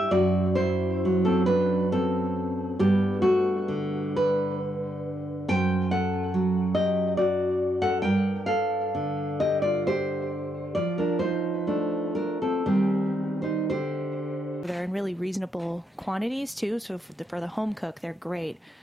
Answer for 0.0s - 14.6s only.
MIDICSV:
0, 0, Header, 1, 2, 480
1, 0, Start_track
1, 0, Key_signature, 1, "major"
1, 0, Tempo, 903614
1, 52, Time_signature, 3, 2, 24, 8
1, 2451, Tempo, 862069
1, 2941, Key_signature, -2, "minor"
1, 4371, Tempo, 903614
1, 6291, Tempo, 985222
1, 6771, Tempo, 1088929
1, 7640, End_track
2, 0, Start_track
2, 0, Title_t, "Nylon-string guitar"
2, 0, Program_c, 0, 24
2, 0, Note_on_c, 0, 55, 59
2, 0, Note_on_c, 0, 76, 107
2, 54, Note_off_c, 0, 55, 0
2, 58, Note_on_c, 0, 42, 81
2, 59, Note_off_c, 0, 76, 0
2, 59, Note_on_c, 0, 74, 102
2, 64, Note_on_c, 0, 66, 80
2, 284, Note_off_c, 0, 66, 0
2, 288, Note_off_c, 0, 74, 0
2, 294, Note_on_c, 0, 72, 103
2, 300, Note_on_c, 0, 64, 77
2, 558, Note_on_c, 0, 54, 65
2, 640, Note_off_c, 0, 64, 0
2, 644, Note_off_c, 0, 72, 0
2, 663, Note_on_c, 0, 69, 91
2, 672, Note_on_c, 0, 60, 68
2, 774, Note_off_c, 0, 69, 0
2, 776, Note_on_c, 0, 71, 96
2, 777, Note_off_c, 0, 60, 0
2, 781, Note_on_c, 0, 62, 75
2, 999, Note_off_c, 0, 62, 0
2, 1003, Note_off_c, 0, 71, 0
2, 1021, Note_on_c, 0, 69, 98
2, 1027, Note_on_c, 0, 60, 76
2, 1461, Note_off_c, 0, 42, 0
2, 1463, Note_off_c, 0, 69, 0
2, 1464, Note_off_c, 0, 60, 0
2, 1484, Note_on_c, 0, 43, 91
2, 1487, Note_on_c, 0, 67, 110
2, 1488, Note_off_c, 0, 54, 0
2, 1492, Note_on_c, 0, 59, 79
2, 1707, Note_off_c, 0, 67, 0
2, 1709, Note_off_c, 0, 59, 0
2, 1709, Note_on_c, 0, 66, 102
2, 1712, Note_on_c, 0, 57, 78
2, 1956, Note_on_c, 0, 50, 70
2, 2186, Note_off_c, 0, 57, 0
2, 2186, Note_off_c, 0, 66, 0
2, 2213, Note_on_c, 0, 71, 94
2, 2216, Note_on_c, 0, 62, 68
2, 2437, Note_off_c, 0, 62, 0
2, 2443, Note_off_c, 0, 71, 0
2, 2922, Note_off_c, 0, 43, 0
2, 2936, Note_on_c, 0, 42, 85
2, 2938, Note_off_c, 0, 50, 0
2, 2938, Note_on_c, 0, 79, 124
2, 2949, Note_on_c, 0, 72, 92
2, 3169, Note_off_c, 0, 72, 0
2, 3170, Note_off_c, 0, 79, 0
2, 3174, Note_on_c, 0, 78, 93
2, 3181, Note_on_c, 0, 69, 66
2, 3412, Note_on_c, 0, 54, 65
2, 3629, Note_off_c, 0, 69, 0
2, 3629, Note_off_c, 0, 78, 0
2, 3638, Note_on_c, 0, 75, 94
2, 3648, Note_on_c, 0, 67, 71
2, 3870, Note_off_c, 0, 67, 0
2, 3872, Note_off_c, 0, 75, 0
2, 3875, Note_on_c, 0, 74, 80
2, 3882, Note_on_c, 0, 66, 66
2, 4224, Note_off_c, 0, 66, 0
2, 4228, Note_off_c, 0, 74, 0
2, 4233, Note_on_c, 0, 69, 77
2, 4234, Note_on_c, 0, 78, 101
2, 4344, Note_off_c, 0, 78, 0
2, 4346, Note_off_c, 0, 42, 0
2, 4347, Note_on_c, 0, 79, 102
2, 4353, Note_on_c, 0, 43, 72
2, 4354, Note_off_c, 0, 69, 0
2, 4359, Note_on_c, 0, 70, 81
2, 4368, Note_off_c, 0, 54, 0
2, 4581, Note_off_c, 0, 79, 0
2, 4583, Note_on_c, 0, 77, 94
2, 4585, Note_off_c, 0, 70, 0
2, 4592, Note_on_c, 0, 69, 70
2, 4840, Note_on_c, 0, 50, 57
2, 5059, Note_off_c, 0, 77, 0
2, 5062, Note_off_c, 0, 69, 0
2, 5082, Note_on_c, 0, 75, 94
2, 5088, Note_on_c, 0, 67, 70
2, 5195, Note_off_c, 0, 75, 0
2, 5197, Note_on_c, 0, 74, 85
2, 5202, Note_off_c, 0, 67, 0
2, 5207, Note_on_c, 0, 65, 69
2, 5322, Note_off_c, 0, 65, 0
2, 5325, Note_off_c, 0, 74, 0
2, 5330, Note_on_c, 0, 72, 95
2, 5335, Note_on_c, 0, 67, 68
2, 5782, Note_off_c, 0, 43, 0
2, 5791, Note_off_c, 0, 67, 0
2, 5791, Note_off_c, 0, 72, 0
2, 5798, Note_on_c, 0, 74, 88
2, 5803, Note_on_c, 0, 53, 68
2, 5808, Note_off_c, 0, 50, 0
2, 5810, Note_on_c, 0, 65, 60
2, 5920, Note_off_c, 0, 65, 0
2, 5921, Note_on_c, 0, 70, 82
2, 5922, Note_off_c, 0, 74, 0
2, 5929, Note_on_c, 0, 62, 61
2, 6033, Note_on_c, 0, 72, 80
2, 6039, Note_off_c, 0, 62, 0
2, 6043, Note_off_c, 0, 70, 0
2, 6047, Note_on_c, 0, 63, 57
2, 6288, Note_on_c, 0, 57, 51
2, 6290, Note_on_c, 0, 62, 50
2, 6501, Note_off_c, 0, 72, 0
2, 6506, Note_off_c, 0, 63, 0
2, 6521, Note_on_c, 0, 70, 71
2, 6523, Note_off_c, 0, 62, 0
2, 6529, Note_on_c, 0, 62, 51
2, 6640, Note_off_c, 0, 62, 0
2, 6645, Note_off_c, 0, 70, 0
2, 6651, Note_on_c, 0, 69, 66
2, 6654, Note_on_c, 0, 60, 53
2, 6747, Note_off_c, 0, 53, 0
2, 6750, Note_off_c, 0, 57, 0
2, 6766, Note_off_c, 0, 60, 0
2, 6769, Note_on_c, 0, 51, 61
2, 6769, Note_on_c, 0, 67, 70
2, 6770, Note_on_c, 0, 55, 45
2, 6772, Note_off_c, 0, 69, 0
2, 6773, Note_on_c, 0, 60, 50
2, 7100, Note_off_c, 0, 60, 0
2, 7102, Note_off_c, 0, 67, 0
2, 7105, Note_on_c, 0, 72, 66
2, 7112, Note_on_c, 0, 63, 51
2, 7222, Note_off_c, 0, 55, 0
2, 7222, Note_off_c, 0, 72, 0
2, 7225, Note_off_c, 0, 51, 0
2, 7227, Note_on_c, 0, 72, 82
2, 7228, Note_off_c, 0, 63, 0
2, 7231, Note_on_c, 0, 67, 61
2, 7233, Note_on_c, 0, 50, 56
2, 7640, Note_off_c, 0, 50, 0
2, 7640, Note_off_c, 0, 67, 0
2, 7640, Note_off_c, 0, 72, 0
2, 7640, End_track
0, 0, End_of_file